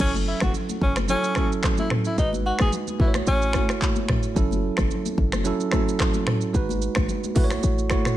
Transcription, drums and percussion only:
0.00 kick, crash, shaker
0.15 high conga, shaker
0.40 finger snap, kick, cross-stick, high conga, shaker
0.54 low conga, shaker
0.69 high conga, shaker
0.81 kick, low conga
0.96 finger snap, cross-stick, high conga, shaker
1.08 low conga, shaker
1.24 shaker
1.35 finger snap, kick, cross-stick, high conga, shaker
1.52 shaker
1.63 finger snap, kick, cross-stick, clap, high conga, shaker
1.77 high conga, shaker
1.90 finger snap, cross-stick, mid tom, low conga
2.05 shaker
2.18 kick, shaker
2.33 high conga, shaker
2.59 finger snap, cross-stick, high conga, shaker
2.72 low conga, shaker
2.87 high conga, shaker
3.00 kick, low conga
3.14 finger snap, cross-stick, high conga, shaker
3.27 low conga, shaker
3.42 shaker
3.53 finger snap, kick, cross-stick, high conga, shaker
3.69 finger snap, cross-stick, shaker
3.82 kick, clap, high conga, shaker
3.96 high conga, shaker
4.09 finger snap, kick, cross-stick, mid tom, low conga
4.23 shaker
4.36 kick, shaker
4.51 high conga, shaker
4.77 finger snap, kick, cross-stick, high conga, shaker
4.90 low conga, shaker
5.06 high conga, shaker
5.18 kick, low conga
5.32 finger snap, cross-stick, high conga, shaker
5.45 low conga, shaker
5.60 shaker
5.71 finger snap, kick, cross-stick, high conga, shaker
5.89 shaker
6.00 finger snap, kick, cross-stick, clap, high conga, shaker
6.14 high conga, shaker
6.27 finger snap, cross-stick, mid tom, low conga
6.41 shaker
6.55 kick, shaker
6.69 high conga, shaker
6.82 shaker
6.95 finger snap, kick, cross-stick, high conga, shaker
7.08 low conga, shaker
7.24 high conga, shaker
7.36 kick, open hi-hat, low conga, shaker
7.50 finger snap, cross-stick, high conga, shaker
7.63 low conga, shaker
7.78 shaker
7.90 finger snap, kick, cross-stick, high conga, shaker
8.05 finger snap, cross-stick, mid tom, shaker

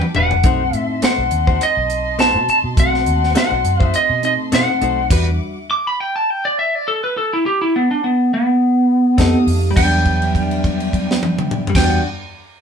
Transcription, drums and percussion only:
0.02 high tom
0.15 mid tom
0.31 floor tom
0.43 kick, closed hi-hat
0.73 closed hi-hat
1.02 snare, closed hi-hat
1.31 closed hi-hat
1.47 kick
1.61 closed hi-hat
1.90 closed hi-hat
2.19 snare, closed hi-hat
2.49 closed hi-hat
2.77 kick, closed hi-hat
2.94 snare
3.06 closed hi-hat
3.23 snare
3.35 snare, closed hi-hat
3.65 closed hi-hat
3.80 kick
3.94 closed hi-hat
4.23 closed hi-hat
4.52 snare, closed hi-hat
4.82 closed hi-hat
5.10 kick, closed hi-hat, crash
9.18 kick, snare, closed hi-hat
9.48 open hi-hat
9.77 kick, crash
10.05 kick, crash
10.22 crash
10.35 kick, crash
10.51 crash
10.64 kick, crash
10.80 crash
10.93 kick, crash
11.11 snare
11.23 high tom
11.39 mid tom
11.51 mid tom
11.67 floor tom
11.75 kick, snare, crash

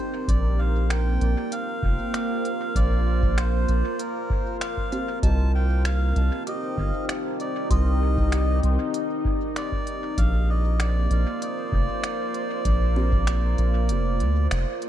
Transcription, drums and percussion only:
0.28 kick, closed hi-hat
0.90 finger snap, closed hi-hat
1.21 closed hi-hat
1.52 closed hi-hat
1.83 kick
2.14 finger snap, closed hi-hat
2.45 closed hi-hat
2.75 kick, closed hi-hat
3.23 kick
3.38 finger snap, closed hi-hat
3.69 closed hi-hat
3.99 closed hi-hat
4.30 kick
4.61 finger snap, closed hi-hat
4.77 kick
4.92 closed hi-hat
5.23 kick, closed hi-hat
5.85 finger snap, closed hi-hat
6.16 closed hi-hat
6.47 closed hi-hat
6.78 kick
7.09 finger snap, closed hi-hat
7.40 closed hi-hat
7.70 kick, closed hi-hat
8.18 kick
8.32 finger snap, closed hi-hat
8.63 closed hi-hat
8.94 closed hi-hat
9.25 kick
9.56 finger snap, closed hi-hat
9.72 kick
9.87 closed hi-hat
10.18 kick, closed hi-hat
10.80 finger snap, closed hi-hat
11.11 closed hi-hat
11.42 closed hi-hat
11.72 kick
12.04 finger snap, closed hi-hat
12.34 closed hi-hat
12.65 kick, closed hi-hat
13.12 kick
13.27 finger snap, closed hi-hat
13.58 closed hi-hat
13.89 closed hi-hat
14.20 closed hi-hat
14.51 finger snap, closed hi-hat
14.82 closed hi-hat

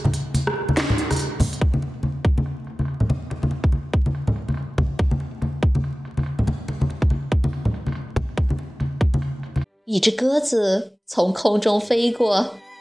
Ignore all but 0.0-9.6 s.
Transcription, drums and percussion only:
0.04 high conga, low conga
0.14 closed hi-hat
0.34 closed hi-hat, high conga
0.47 cross-stick
0.69 high conga
0.77 snare, closed hi-hat
0.90 low conga
0.98 closed hi-hat
1.11 cross-stick, closed hi-hat, high conga
1.12 closed hi-hat
1.16 closed hi-hat
1.19 closed hi-hat
1.40 open hi-hat, high conga, low conga
1.53 closed hi-hat
1.61 kick, muted conga
1.74 high conga
1.82 closed hi-hat, muted conga
2.03 closed hi-hat, high conga
2.25 kick
2.38 high conga
2.46 closed hi-hat
2.67 closed hi-hat
2.79 closed hi-hat, high conga
2.81 closed hi-hat
2.85 closed hi-hat
2.88 closed hi-hat
3.00 low conga
3.09 closed hi-hat, muted conga, high conga
3.30 closed hi-hat, muted conga
3.43 high conga
3.51 closed hi-hat, muted conga
3.64 kick
3.72 closed hi-hat, high conga
3.94 kick
4.06 high conga
4.15 closed hi-hat
4.27 low conga
4.36 closed hi-hat
4.48 closed hi-hat, high conga
4.50 closed hi-hat
4.54 closed hi-hat
4.57 closed hi-hat
4.78 kick, closed hi-hat, muted conga, high conga, low conga
4.99 kick, muted conga
5.11 high conga
5.20 closed hi-hat, muted conga
5.42 closed hi-hat, high conga
5.63 kick
5.75 high conga
5.84 closed hi-hat
6.05 closed hi-hat
6.17 closed hi-hat, high conga
6.19 closed hi-hat
6.23 closed hi-hat
6.26 closed hi-hat
6.39 low conga
6.47 closed hi-hat, muted conga, high conga
6.68 closed hi-hat, muted conga
6.81 high conga
6.90 closed hi-hat, muted conga
7.02 kick
7.10 closed hi-hat, high conga
7.32 kick
7.44 high conga
7.53 closed hi-hat
7.65 low conga
7.74 closed hi-hat
7.87 closed hi-hat, high conga
7.88 closed hi-hat
7.92 closed hi-hat
7.95 closed hi-hat
8.16 kick, closed hi-hat, muted conga, high conga, low conga
8.29 closed hi-hat
8.37 kick, closed hi-hat, muted conga
8.50 high conga
8.59 closed hi-hat, muted conga
8.80 closed hi-hat, high conga
9.01 kick
9.14 high conga
9.22 closed hi-hat
9.43 closed hi-hat
9.56 closed hi-hat, high conga
9.57 closed hi-hat

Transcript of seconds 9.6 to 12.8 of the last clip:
一只鸽子从空中飞过，